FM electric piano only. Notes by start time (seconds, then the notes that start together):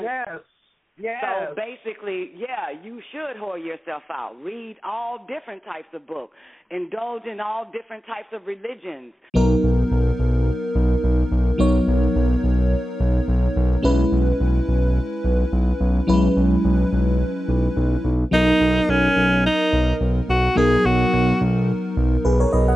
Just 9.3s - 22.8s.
9.34 F#3 B3 D#4 A#4
11.58 F#3 B3 D#4 C#5
13.83 G#3 C#4 E4 B4
16.07 F#3 C#4 E4 B4
16.13 G#3
18.31 F#3 B3 D#4 A#4
20.55 F#3 B3 D#4 A#4
22.25 G#4 B4
22.40 A#4 C#5
22.53 B4 D#5
22.68 D#5 F#5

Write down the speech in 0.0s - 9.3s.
Yes. Yes. So basically, yeah, you should whore yourself out. Read all different types of books. Indulge in all different types of religions.